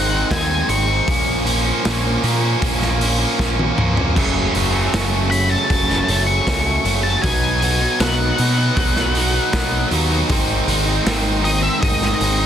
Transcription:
Already playing: G#1 D#3 G#3 C4 F#5
0.10 G#3 C4 D#4
0.31 D#2 G#5, kick, snare, open hi-hat
0.68 G#1 D#3 G#3 C4 D#4 C#6, open hi-hat
0.87 G#3 C4 D#4
1.06 A#1 A#2 F3 A#3 C#4, kick, open hi-hat
1.45 A#2 F3 A#3 C#4, open hi-hat
1.64 F3 A#3 C#4
1.84 A#1 A#2 F3 A#3 C#4, snare, open hi-hat
2.22 A#2 F3 A#3 C#4, open hi-hat
2.41 F3 A#3 C#4
2.60 A#1 A#2 F3 A#3 C#4, kick, open hi-hat
2.78 F3 A#3 C#4, snare
2.98 A#2 F3 A#3 C#4, open hi-hat
3.18 F3 A#3 C#4
3.39 A#1, kick, snare
3.59 high tom
3.76 C#2 A#2 F3 A#3 C#4, mid tom
3.95 F3 A#3 C#4, floor tom
4.14 F#1 F#2 C#3 F#3 A3 C#4, kick, crash
4.53 F#1 C#3 F#3 A3 C#4, open hi-hat
4.72 F#3 A3 C#4
4.92 F#1 F#2 C#3 F#3 A3 C#4, snare, open hi-hat
5.30 C#3 F#3 A3 C#4 B5, open hi-hat
5.49 F#3 A3 C#4 A5
5.69 F#1 F#2 C#3 F#3 A3 C#4, kick, open hi-hat
5.88 F#3 A3 C#4, snare
6.07 F#1 C#3 F#3 A3 C#4, open hi-hat
6.26 F#3 A3 C#4 C#6
6.47 C#2, kick, snare, open hi-hat
6.84 F#1 C#3 F#3 A3 C#4, open hi-hat
7.03 A3 C#4 A5
7.07 F#3
7.23 B1 B2 F#3 B3 G#5, kick, open hi-hat
7.27 D#4
7.61 B2 F#3 B3 D#4, open hi-hat
7.80 F#3 B3 D#4
8.00 B1 B2 F#3 B3 D#4 F#5, snare, open hi-hat
8.38 B2 F#3 B3 D#4, open hi-hat
8.57 F#3 B3 D#4
8.76 B1 B2 F#3 B3 D#4, kick, open hi-hat
8.95 F#3 B3 D#4, snare
9.14 B2 F#3 B3 D#4, open hi-hat
9.33 B3 D#4
9.37 F#3
9.53 B1, kick, snare, open hi-hat
9.90 D#2 B2 F#3 B3 D#4, open hi-hat
10.09 F#3 B3 D#4
10.28 G#1 G#2 D#3 G#3 C4 D#4, kick, open hi-hat
10.66 G#1 D#3 G#3 C4 D#4, open hi-hat
10.85 G#3 C4 D#4
11.04 G#1 G#2 D#3 G#3 C4 D#4, snare, open hi-hat
11.42 D#3 G#3 C4 D#4 D#5, open hi-hat
11.62 G#3 C4 D#4 E5
11.80 G#1 G#2 D#3 G#3 C4 D#4 D#5, kick, open hi-hat
12.00 G#3 C4 D#4, snare
12.19 G#1 D#3 G#3 C4 D#4, open hi-hat
12.39 C4 D#4

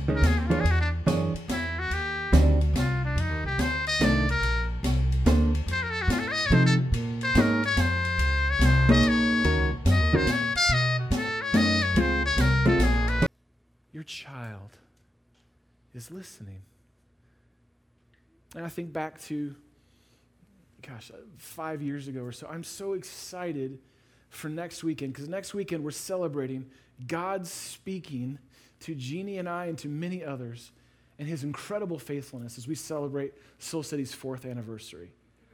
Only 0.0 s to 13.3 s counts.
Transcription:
Already playing: C#2
0.08 D#3 G#3 C#4
0.16 A#4
0.21 D#2, snare, hi-hat pedal, ride
0.27 G#4
0.39 C4
0.47 E3 D4 F4 G#4, ride
0.52 C#5
0.60 E2 G#4
0.66 ride
0.71 F#4
0.81 D4
1.06 F#2 E3 D4 G#4 C#5, snare, hi-hat pedal, ride
1.34 muted upright bass stroke, ride
1.48 E2 E4, snare, hi-hat pedal, ride
1.79 F#4
1.91 D#2 G4, ride
2.32 D2 D#3 G3 C4 D4, snare, hi-hat pedal, ride
2.61 ride
2.73 C2, snare, hi-hat pedal, ride
2.79 F4
3.05 D4
3.16 F2, ride
3.21 D#4
3.29 D#2
3.44 C2 G4
3.58 D2 C5, snare, hi-hat pedal, ride
3.87 D#5, ride
3.99 C2 D#3 A3 D4, snare, hi-hat pedal, ride
4.04 D5
4.29 A#4, ride
4.41 A#1, ride
4.83 C2, snare, hi-hat pedal, ride
5.12 ride
5.25 D2 A#3 D4 A4 C5, snare, hi-hat pedal, ride
5.55 ride
5.66 F2, ride
5.72 C5
5.83 A#4
5.91 A4
6.02 F#4
6.08 A2, snare, hi-hat pedal, ride
6.12 F4
6.19 A4
6.28 C5 D#5
6.38 ride
6.46 C3 C#5
6.52 F3 C4 D#4 A4 C5, ride
6.66 A4
6.92 A#2, ride
7.21 C5, ride
7.35 G#2 A#3 D#4 G#4 C#5, snare, hi-hat pedal, ride
7.41 A#4
7.63 C#5, ride
7.77 F2 C5, snare, hi-hat pedal, ride
8.05 ride
8.18 C#2, ride
8.50 C#5
8.59 C2, snare, hi-hat pedal, ride
8.65 C5
8.89 A#3 D#4 G#4 C#5 D#5, ride
9.01 A#1, ride
9.08 C#5
9.44 D#2 D#3 C#4 F#4 A#4, ride
9.57 C#2
9.71 A#1
9.85 F#2, snare, hi-hat pedal, ride
9.91 D#5
9.99 D#2
10.13 C#2 D#3 C#4 F#4 A#4 C5
10.26 A#2, snare, hi-hat pedal, ride
10.32 C#5
10.55 F5, muted upright bass stroke, ride
10.69 B2, ride
10.73 D#5
11.00 F#4
11.11 A2, snare, hi-hat pedal, ride
11.16 A4
11.42 C#5
11.52 F#2 A3 C#4 D#4, snare, hi-hat pedal, ride
11.57 D#5
11.81 C#5, ride
11.94 C#2 G#3 C4 F4, ride
12.00 C5
12.26 C#5
12.37 C2, snare, hi-hat pedal, ride
12.41 A#4
12.65 G#3 C4 F4 A4, ride
12.78 A#1, snare, hi-hat pedal, ride
12.84 G#4
13.08 B4, ride
13.20 G#1 E3 D4 G#4 C#5, ride

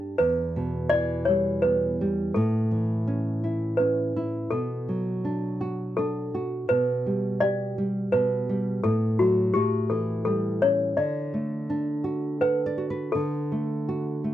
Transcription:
Already playing: G2 B3 D4 G4
0.18 E2 B4
0.56 B2
0.90 E3 D5
1.25 G3 C#5
1.62 B3 B4
2.01 G3
2.34 A2 A4
2.71 E3
3.08 C#4
3.44 E4
3.77 C#4 B4
4.16 E4
4.51 B2 A4
4.89 F#3
5.25 D4
5.61 F#4
5.97 D4 A4
6.34 F#4
6.69 B2 B4
7.06 G3
7.40 G4 D5
7.78 G3
8.12 B2 B4
8.49 G3
8.84 A2 A4
9.19 F#3 F#4
9.54 A2 G4
9.90 E3 A4
10.25 G3 A4
10.62 C#4 C#5
10.97 D3 D5
11.34 A3
11.70 D4
12.04 F#4
12.41 A4 B4 F#5
12.66 D5
12.78 F#4
12.90 B4
13.12 D3 A4
13.52 A3
13.89 F#4
14.24 A3

